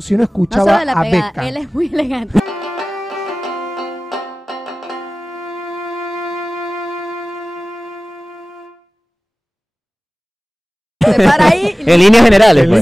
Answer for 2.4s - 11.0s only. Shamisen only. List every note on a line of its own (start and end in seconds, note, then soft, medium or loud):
2.46 2.59 G3 medium
2.46 2.60 D4 medium
2.62 2.75 G3 medium
2.62 2.76 D4 medium
2.78 3.04 G3 medium
2.78 3.05 D4 loud
3.10 3.24 G3 medium
3.10 3.25 D4 medium
3.26 3.41 G3 medium
3.26 3.41 D4 medium
3.43 3.71 F3 medium
3.43 3.72 C4 medium
3.77 4.06 F3 medium
3.77 4.06 C4 medium
4.12 4.41 F3 loud
4.12 4.42 C4 loud
4.48 4.63 F3 medium
4.48 4.64 C4 medium
4.66 4.81 F3 medium
4.66 4.83 C4 medium
4.83 9.00 F3 medium
4.90 9.07 C4 medium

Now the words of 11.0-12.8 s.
Se para ahí y en líneas generales, En pues.